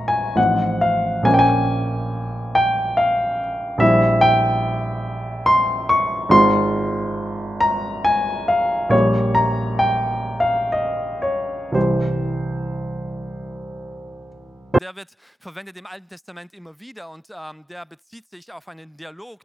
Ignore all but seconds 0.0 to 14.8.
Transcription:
0.00 0.32 A#1 soft
0.00 0.32 G#3 soft
0.00 0.33 C#4 soft
0.00 0.33 F4 soft
0.00 0.39 F5 medium
0.00 0.40 A#5 medium
0.00 0.40 C#6 medium
0.08 0.37 G#5 medium
0.36 1.22 A1 soft
0.36 1.22 F3 soft
0.36 1.23 C4 soft
0.36 1.23 D#4 soft
0.36 0.81 F#5 medium
0.81 1.25 F5 medium
1.23 3.75 A#1 soft
1.23 3.76 F3 soft
1.23 3.76 A#3 soft
1.23 3.76 C#4 soft
1.23 1.32 G#5 medium
1.34 1.40 G5 medium
1.39 2.55 G#5 medium
2.55 2.97 G5 medium
2.97 3.39 F5 medium
3.78 6.26 A#1 medium
3.78 6.26 G3 soft
3.78 6.27 C4 soft
3.78 6.27 E4 soft
3.78 4.22 E5 medium
4.21 5.47 G5 medium
5.46 5.89 C6 medium
5.89 6.31 C#6 medium
6.29 8.87 G#1 medium
6.29 8.88 G#3 soft
6.29 8.88 C4 soft
6.29 8.88 F4 soft
6.29 7.62 C6 loud
7.60 8.06 A#5 medium
8.05 8.49 G#5 medium
8.48 8.92 F5 medium
8.89 11.69 A#1 medium
8.89 11.70 G3 soft
8.89 11.70 A#3 soft
8.89 11.70 G4 soft
8.89 9.35 C#5 medium
9.35 9.80 A#5 medium
9.79 10.41 G5 medium
10.40 10.73 F5 medium
10.72 11.22 D#5 medium
11.22 11.74 C#5 medium
11.72 14.70 C2 soft
11.72 14.70 E3 soft
11.72 14.70 G3 soft
11.72 14.71 G4 soft
11.72 14.28 C5 medium
14.74 14.79 F1 medium
14.74 14.79 F2 medium
14.74 14.79 F4 medium
14.74 14.79 G#4 medium
14.74 14.79 C5 medium

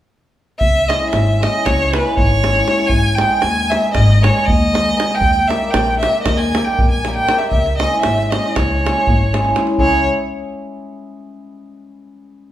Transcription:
0.59 0.92 C#2 medium
0.59 0.89 E5 loud
0.59 davul low medium
0.88 1.38 G#3 medium
0.88 1.03 C#4 medium
0.88 1.04 E4 medium
0.88 1.04 G#4 medium
0.88 1.10 D#5 medium
0.88 davul high medium
1.10 1.44 G#1 medium
1.10 1.44 E5 medium
1.10 davul high medium
1.39 1.92 G#3 medium
1.39 1.55 C#4 soft
1.39 1.56 E4 medium
1.39 1.56 G#4 medium
1.39 1.67 D#5 medium
1.39 davul high medium
1.65 1.97 C#2 medium
1.65 1.95 C#5 medium
1.65 davul high medium
1.65 davul low medium
1.80 davul high soft
1.93 2.41 G#3 medium
1.93 2.09 C#4 soft
1.93 2.09 E4 soft
1.93 2.09 G#4 medium
1.93 2.17 B4 medium
1.93 davul high medium
2.05 davul high soft
2.17 2.61 G#1 medium
2.17 2.88 C#5 medium
2.17 davul low medium
2.43 2.65 G#3 medium
2.43 2.58 C#4 soft
2.43 2.58 E4 soft
2.43 2.58 G#4 medium
2.43 davul high medium
2.66 2.95 G#3 soft
2.66 2.81 C#4 soft
2.66 2.81 E4 soft
2.66 2.81 G#4 soft
2.66 davul high soft
2.79 davul high soft
2.87 3.22 G#1 medium
2.87 3.17 G#5 medium
2.87 davul low medium
3.15 3.69 G#3 medium
3.15 3.33 B3 medium
3.15 3.33 D#4 medium
3.15 3.34 G#4 medium
3.15 3.43 G5 medium
3.15 davul high medium
3.42 3.75 D#2 medium
3.42 3.72 G#5 loud
3.42 davul high medium
3.70 4.20 G#3 medium
3.70 3.86 B3 medium
3.70 3.86 D#4 medium
3.70 3.86 G#4 medium
3.70 3.93 E5 medium
3.70 davul high medium
3.94 4.28 G#1 medium
3.94 4.24 D#5 medium
3.94 davul high medium
3.94 davul low medium
4.10 davul high soft
4.21 4.72 G#3 soft
4.21 4.38 B3 medium
4.21 4.38 D#4 soft
4.21 4.38 G#4 medium
4.21 4.47 C#5 medium
4.21 davul high medium
4.37 davul high soft
4.45 4.92 D#2 medium
4.45 5.16 D#5 loud
4.45 davul low medium
4.73 4.94 G#3 medium
4.73 4.88 B3 soft
4.73 4.88 D#4 soft
4.73 4.89 G#4 medium
4.73 davul high medium
4.96 5.26 G#3 medium
4.96 5.11 B3 soft
4.96 5.11 D#4 medium
4.96 5.12 G#4 medium
5.00 davul high medium
5.11 davul high soft
5.15 5.49 G5 medium
5.20 5.52 D#2 medium
5.20 davul low medium
5.48 6.00 G3 medium
5.48 5.64 A#3 medium
5.48 5.64 D#4 medium
5.48 5.64 G4 medium
5.48 5.72 E5 medium
5.48 davul high medium
5.70 6.05 A#1 medium
5.70 5.99 G5 medium
5.70 davul high medium
5.99 6.53 G3 soft
5.99 6.17 A#3 medium
5.99 6.17 D#4 soft
5.99 6.17 G4 medium
5.99 6.22 E5 medium
5.99 davul high medium
6.23 6.39 D#5 medium
6.23 davul high medium
6.23 davul low medium
6.27 6.58 D#2 medium
6.37 6.66 G#5 medium
6.37 davul high soft
6.54 7.04 G3 medium
6.54 6.70 A#3 soft
6.54 6.70 D#4 soft
6.54 6.70 G4 medium
6.54 davul high medium
6.64 6.90 G5 medium
6.79 7.23 A#1 medium
6.79 davul low medium
6.91 7.14 G#5 medium
7.05 7.28 G3 medium
7.05 7.20 A#3 soft
7.05 7.20 D#4 soft
7.05 7.20 G4 medium
7.05 davul high soft
7.16 7.40 G5 medium
7.29 7.56 G3 medium
7.29 7.43 A#3 soft
7.29 7.44 D#4 soft
7.29 7.44 G4 medium
7.29 davul high medium
7.38 7.49 E5 medium
7.38 davul high soft
7.50 7.83 C#2 medium
7.50 7.77 E5 medium
7.50 davul low medium
7.66 davul high soft
7.78 8.31 G#3 medium
7.78 7.95 C#4 medium
7.78 7.95 E4 soft
7.78 8.01 D#5 medium
7.78 davul high medium
7.83 7.96 G#4 medium
8.01 8.23 E5 medium
8.01 davul high medium
8.05 8.36 G#1 medium
8.18 davul high soft
8.23 8.32 E5 medium
8.30 8.82 G#3 medium
8.30 8.47 C#4 medium
8.30 8.47 E4 soft
8.30 8.57 D#5 medium
8.30 davul high medium
8.34 8.48 G#4 medium
8.46 davul high soft
8.55 8.88 C#2 medium
8.55 9.57 C#5 medium
8.55 davul high medium
8.55 davul low medium
8.83 9.32 G#3 medium
8.83 8.99 C#4 soft
8.83 8.99 E4 soft
8.83 8.99 G#4 medium
8.83 davul high medium
9.07 9.51 G#1 medium
9.07 davul low medium
9.33 9.54 G#3 medium
9.33 9.47 C#4 medium
9.33 9.48 E4 soft
9.33 9.48 G#4 medium
9.33 davul high medium
9.45 davul high soft
9.55 9.78 G#3 medium
9.55 9.70 C#4 medium
9.55 9.70 E4 medium
9.55 9.71 G#4 medium
9.55 davul high medium
9.67 davul high soft
9.78 10.06 C#2 medium
9.78 10.06 G#3 medium
9.78 10.06 C#4 medium
9.78 10.06 E4 medium
9.78 10.06 G#4 medium
9.78 10.07 C#5 medium
9.78 davul low medium

